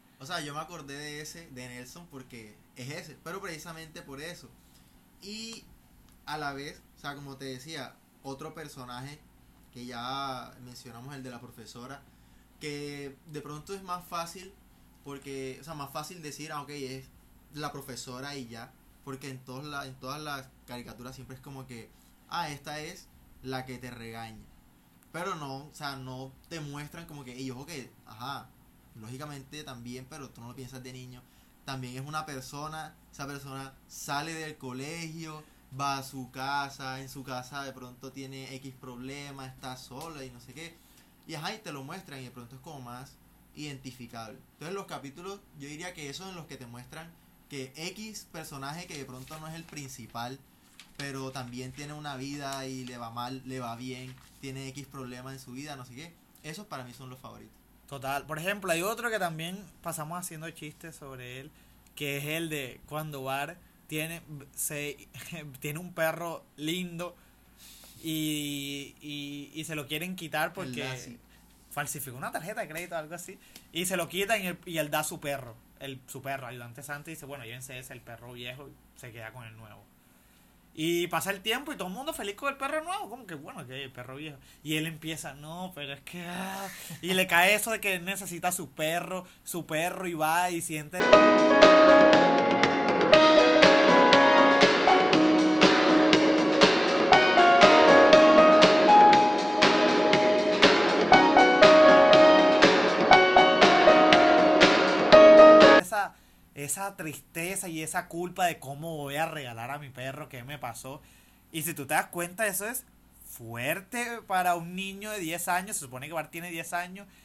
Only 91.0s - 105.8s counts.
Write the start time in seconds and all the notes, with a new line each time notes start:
Already playing: G#2 D#3 B3 G#4 D#5
91.00 B3 B4, closed hi-hat
91.13 G#2 D#3 B3 D#4 D#5, kick, closed hi-hat
91.38 closed hi-hat
91.50 C#4 C#5
91.62 D#4 D#5, kick, snare, clap, closed hi-hat
91.88 C#4 C#5, closed hi-hat
92.01 floor tom
92.12 A#2 F3 C#4 A#4 F5, kick, snare
92.38 high tom
92.51 high tom
92.63 kick, mid tom
92.88 floor tom
93.01 floor tom
93.12 D#2 D#3 C#4 D#4 F#4 D#5 F5, kick, crash
93.37 B3 D#4 B4 D#5, closed hi-hat
93.55 D#5
93.63 C#4 C#5, kick, snare, clap, closed hi-hat
93.88 D#3 F#3 B3 C#4 B4, closed hi-hat, floor tom
94.13 C#4 D#4 C#5 D#5, kick, closed hi-hat
94.38 C#4 C#5, closed hi-hat, floor tom
94.50 snare
94.62 kick, snare, clap, closed hi-hat
94.64 clap
94.75 floor tom
94.87 F#4 F#5, closed hi-hat
95.00 floor tom
95.12 D#3 F#3 B3 D#4 C#5, kick, closed hi-hat
95.38 closed hi-hat
95.62 kick, snare, clap, closed hi-hat
95.64 clap
95.88 D#3 F#3 D#4, closed hi-hat, floor tom
96.13 kick, closed hi-hat
96.38 closed hi-hat, floor tom
96.51 snare
96.62 kick, snare, clap, closed hi-hat
96.64 clap
96.76 floor tom
96.88 closed hi-hat
97.00 floor tom
97.12 F#2 C#3 A#3 D#4 F#4 D#5 F#5, kick, closed hi-hat
97.37 C#4 F4 C#5 F5, closed hi-hat
97.62 A#3 D#4 A#4 D#5, kick, snare, clap, closed hi-hat
97.88 F#3 A#3 C#4 C#5, closed hi-hat, floor tom
98.13 C#4 D#4 C#5 D#5, kick, closed hi-hat
98.38 D#4 D#5, closed hi-hat, floor tom
98.51 snare
98.63 kick, snare, clap, closed hi-hat
98.76 floor tom
98.88 G#2 D#3 G#3 B3 D#4 G#4 D#5 G#5, closed hi-hat
99.01 floor tom
99.13 kick, closed hi-hat
99.38 closed hi-hat
99.63 G#3 B3 D#4, kick, snare, clap, closed hi-hat
99.88 closed hi-hat, floor tom
100.13 kick, closed hi-hat
100.38 closed hi-hat
100.51 snare
100.63 kick, snare, clap, closed hi-hat
100.76 floor tom
100.89 closed hi-hat
101.01 floor tom
101.12 D#2 D#3 F#3 C#4 D#4 F4 F#4 C#5 D#5 F#5, kick, closed hi-hat
101.37 B3 F#4 B4 F#5, closed hi-hat
101.62 C#4 D#4 C#5 D#5, kick, snare, clap, closed hi-hat
101.86 D#3 F#3 C#4 C#5, closed hi-hat, floor tom
102.11 D#4 D#5, kick, closed hi-hat
102.39 closed hi-hat, floor tom
102.51 snare
102.63 kick, snare, clap, closed hi-hat
102.76 floor tom
102.88 closed hi-hat
103.01 floor tom
103.11 B3 F#4 F#5, kick, closed hi-hat
103.36 D#3 F#3 D#4 F#4 F#5, closed hi-hat
103.62 F4 F5, kick, snare, clap, closed hi-hat
103.87 D#4 D#5, closed hi-hat, floor tom
104.12 F4 F5, kick, closed hi-hat
104.38 D#3 F#3 D#4, closed hi-hat, floor tom
104.62 kick, snare, clap, closed hi-hat
104.75 floor tom
104.87 closed hi-hat
104.99 floor tom
105.12 F#2 C#3 A#3 C#4 D#4 F#4 C#5 D#5, kick, closed hi-hat
105.37 A#3 D#4 A#4 D#5, closed hi-hat
105.61 A#3 C#4 A#4 C#5, kick, snare, clap, closed hi-hat